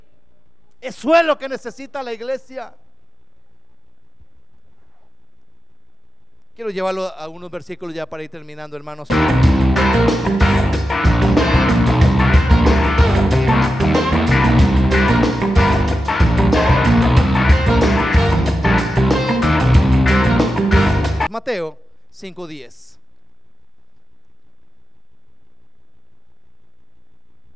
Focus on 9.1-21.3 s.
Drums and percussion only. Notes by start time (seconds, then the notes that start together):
9.11 closed hi-hat, tambourine
9.28 closed hi-hat
9.43 kick, closed hi-hat, tambourine
9.61 closed hi-hat
9.76 snare, closed hi-hat, tambourine
9.93 closed hi-hat
10.08 snare, tambourine
10.25 closed hi-hat
10.40 kick, open hi-hat, tambourine
10.57 closed hi-hat
10.73 closed hi-hat, tambourine
10.89 closed hi-hat
11.04 kick, closed hi-hat, tambourine
11.22 closed hi-hat, tambourine
11.37 snare, tambourine
11.54 kick, closed hi-hat
11.69 closed hi-hat, tambourine
11.86 closed hi-hat, tambourine
12.01 kick, closed hi-hat, tambourine
12.19 closed hi-hat
12.34 kick, snare, closed hi-hat, tambourine
12.51 kick, closed hi-hat
12.66 snare, tambourine
12.84 closed hi-hat
12.98 kick, open hi-hat, tambourine
13.15 closed hi-hat
13.30 closed hi-hat, tambourine
13.48 closed hi-hat
13.62 closed hi-hat, tambourine
13.80 closed hi-hat, tambourine
13.94 snare, tambourine
14.12 closed hi-hat
14.27 closed hi-hat, tambourine
14.44 closed hi-hat, tambourine
14.59 kick, closed hi-hat, tambourine
14.76 closed hi-hat
14.91 snare, closed hi-hat, tambourine
15.08 closed hi-hat
15.23 snare, tambourine
15.40 closed hi-hat
15.55 kick, open hi-hat, tambourine
15.72 closed hi-hat, tambourine
15.88 closed hi-hat, tambourine
16.05 closed hi-hat, tambourine
16.20 kick, closed hi-hat, tambourine
16.37 closed hi-hat
16.52 snare, tambourine
16.69 kick, closed hi-hat
16.84 closed hi-hat, tambourine
17.02 closed hi-hat
17.17 kick, closed hi-hat, tambourine
17.35 closed hi-hat
17.49 kick, snare, closed hi-hat, tambourine
17.66 closed hi-hat
17.81 snare, tambourine
17.99 closed hi-hat
18.13 kick, open hi-hat, tambourine
18.30 closed hi-hat, tambourine
18.46 closed hi-hat, tambourine
18.63 tambourine
18.78 closed hi-hat, tambourine
18.96 closed hi-hat
19.11 snare, tambourine
19.28 closed hi-hat
19.42 closed hi-hat, tambourine
19.60 closed hi-hat, tambourine
19.74 kick, closed hi-hat, tambourine
19.92 closed hi-hat
20.07 snare, closed hi-hat, tambourine
20.24 closed hi-hat
20.39 snare, tambourine
20.57 closed hi-hat
20.71 kick, open hi-hat, tambourine
20.89 closed hi-hat, tambourine
21.04 closed hi-hat, tambourine
21.21 closed hi-hat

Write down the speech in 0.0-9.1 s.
Es lo que necesita la iglesia. Quiero llevarlo a algunos versículos ya para ir terminando, hermanos.